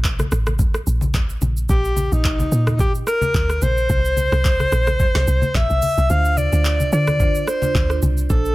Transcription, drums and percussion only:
0.04 kick, clap, shaker
0.19 cross-stick, high conga, shaker
0.32 cross-stick, shaker
0.47 cross-stick, high conga, shaker
0.59 kick, low conga, shaker
0.74 cross-stick, shaker
0.87 shaker
1.01 high conga, shaker
1.14 kick, snare, clap, low conga, shaker
1.30 shaker
1.42 high conga, shaker
1.57 shaker
1.69 kick, shaker
1.85 shaker
1.96 high conga, shaker
2.12 shaker
2.25 kick, clap, shaker
2.39 high conga, shaker
2.52 shaker
2.67 cross-stick, high conga, shaker
2.79 kick, low conga, shaker
2.95 shaker
3.07 cross-stick, shaker
3.21 high conga, shaker
3.34 kick, clap, low conga, shaker
3.50 cross-stick, shaker
3.62 high conga, shaker
3.77 shaker
3.90 kick, shaker
4.05 shaker
4.17 high conga, shaker
4.32 cross-stick, shaker
4.44 kick, clap, low conga, shaker
4.60 cross-stick, high conga, shaker
4.72 cross-stick, shaker
4.87 cross-stick, high conga, shaker
5.00 kick, low conga, shaker
5.15 cross-stick, snare, shaker
5.28 shaker
5.42 high conga, shaker
5.55 kick, snare, clap, low conga, shaker
5.70 shaker
5.82 open hi-hat, high conga, shaker
5.97 shaker
6.10 shaker
6.25 shaker
6.37 high conga, shaker
6.53 shaker
6.65 clap, shaker
6.80 high conga, shaker
6.93 shaker
7.07 cross-stick, high conga, shaker
7.20 kick, low conga, shaker
7.35 shaker
7.47 cross-stick, shaker
7.62 high conga, shaker
7.75 kick, clap, low conga, shaker
7.90 cross-stick, shaker
8.02 high conga, shaker
8.18 shaker
8.30 kick, shaker
8.45 shaker

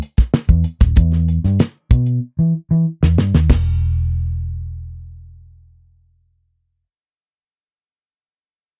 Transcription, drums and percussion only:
0.02 closed hi-hat
0.17 kick, snare, closed hi-hat
0.34 snare, closed hi-hat
0.49 kick
0.64 closed hi-hat
0.80 kick, snare, closed hi-hat
0.96 kick, closed hi-hat
1.12 snare, closed hi-hat
1.28 closed hi-hat
1.44 snare, closed hi-hat
1.59 snare, closed hi-hat
1.91 kick, closed hi-hat
2.06 closed hi-hat
3.03 snare
3.18 snare
3.35 snare
3.50 kick, snare, splash

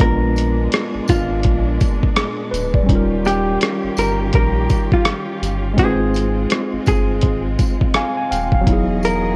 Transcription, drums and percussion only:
0.00 kick, closed hi-hat
0.36 closed hi-hat, tambourine
0.72 cross-stick, closed hi-hat
1.08 kick, closed hi-hat, tambourine
1.43 kick, closed hi-hat
1.80 kick, closed hi-hat, tambourine
2.03 kick
2.16 cross-stick, closed hi-hat
2.54 closed hi-hat, tambourine
2.74 kick
2.89 kick, closed hi-hat
3.25 closed hi-hat, tambourine
3.61 cross-stick, closed hi-hat
3.97 closed hi-hat, tambourine
4.33 kick, closed hi-hat
4.70 kick, closed hi-hat, tambourine
4.92 kick
5.05 cross-stick, closed hi-hat
5.43 closed hi-hat, tambourine
5.78 kick, closed hi-hat
6.14 closed hi-hat, tambourine
6.50 cross-stick, closed hi-hat
6.86 kick, closed hi-hat, tambourine
7.21 kick, closed hi-hat
7.59 kick, closed hi-hat, tambourine
7.81 kick
7.94 cross-stick, closed hi-hat
8.32 closed hi-hat, tambourine
8.52 kick
8.67 kick, closed hi-hat
9.03 closed hi-hat, tambourine

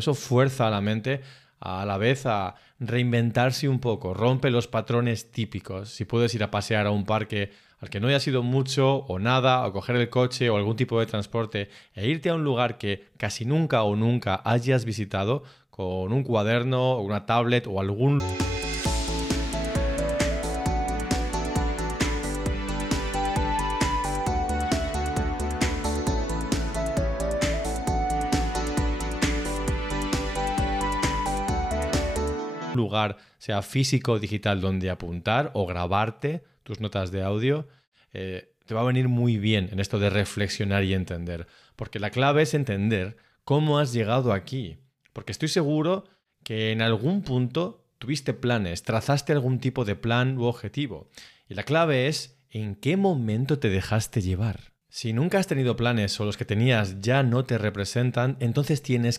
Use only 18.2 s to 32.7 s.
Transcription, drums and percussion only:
18.29 closed hi-hat
18.40 kick, snare, closed hi-hat
18.62 closed hi-hat
18.74 closed hi-hat
18.85 kick, closed hi-hat, crash
19.08 closed hi-hat
19.19 closed hi-hat
19.30 kick, snare, closed hi-hat
19.53 closed hi-hat
19.65 closed hi-hat
19.75 kick, closed hi-hat
19.98 closed hi-hat
20.09 closed hi-hat
20.20 kick, snare, clap, closed hi-hat
20.43 open hi-hat
20.54 closed hi-hat
20.66 kick, closed hi-hat
20.88 closed hi-hat
21.00 closed hi-hat
21.11 kick, snare, closed hi-hat
21.33 closed hi-hat
21.45 closed hi-hat
21.56 kick, closed hi-hat
21.79 closed hi-hat
21.90 closed hi-hat
22.01 kick, snare, clap, closed hi-hat
22.23 open hi-hat
22.35 closed hi-hat
22.46 kick, closed hi-hat
22.69 closed hi-hat
22.80 closed hi-hat
22.91 kick, snare, closed hi-hat
23.14 closed hi-hat
23.25 closed hi-hat
23.36 kick, closed hi-hat
23.59 closed hi-hat
23.70 closed hi-hat
23.81 kick, snare, clap, closed hi-hat
24.04 open hi-hat
24.15 closed hi-hat
24.26 kick, closed hi-hat
24.49 closed hi-hat
24.60 closed hi-hat
24.72 kick, snare, closed hi-hat
24.94 closed hi-hat
25.06 closed hi-hat
25.16 kick, closed hi-hat
25.40 closed hi-hat
25.51 closed hi-hat
25.61 kick, snare, clap, closed hi-hat
25.84 open hi-hat
25.95 closed hi-hat
26.07 kick, closed hi-hat
26.29 closed hi-hat
26.41 closed hi-hat
26.52 kick, snare, closed hi-hat
26.74 closed hi-hat
26.86 closed hi-hat
26.97 kick, closed hi-hat
27.20 closed hi-hat
27.31 closed hi-hat
27.42 kick, snare, clap, closed hi-hat
27.65 open hi-hat
27.76 closed hi-hat
27.87 kick, closed hi-hat
28.10 closed hi-hat
28.21 closed hi-hat
28.32 kick, snare, closed hi-hat
28.55 closed hi-hat
28.67 closed hi-hat
28.77 kick, closed hi-hat
29.00 closed hi-hat
29.11 closed hi-hat
29.22 kick, snare, clap, closed hi-hat
29.45 open hi-hat
29.56 closed hi-hat
29.68 kick, closed hi-hat
29.90 closed hi-hat
30.02 closed hi-hat
30.13 kick, snare, closed hi-hat
30.35 closed hi-hat
30.47 closed hi-hat
30.58 kick, closed hi-hat
30.81 closed hi-hat
30.92 closed hi-hat
31.03 kick, snare, clap, closed hi-hat
31.26 open hi-hat
31.37 closed hi-hat
31.48 kick, closed hi-hat
31.71 closed hi-hat
31.82 closed hi-hat
31.93 kick, snare, closed hi-hat
32.16 closed hi-hat
32.27 closed hi-hat

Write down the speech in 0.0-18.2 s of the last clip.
Eso fuerza a la mente a la vez a reinventarse un poco, rompe los patrones típicos. Si puedes ir a pasear a un parque al que no haya sido mucho o nada, o coger el coche o algún tipo de transporte e irte a un lugar que casi nunca o nunca hayas visitado con un cuaderno o una tablet o algún